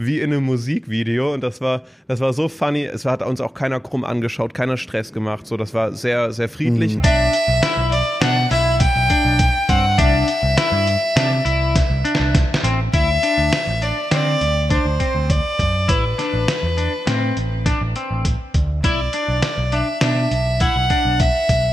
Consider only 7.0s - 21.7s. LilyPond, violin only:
\new Staff \with { instrumentName = "Violin" } { \time 5/4 \key e \minor \tempo 4 = 102 e''4. d''8 fis''8 e''8 g''4. fis''8 | e''1 r4 | e''4. d''8 d''4 c''4 d''4 | b'2. r2 |
d''4. e''8 e''4 fis''4 e''4 | }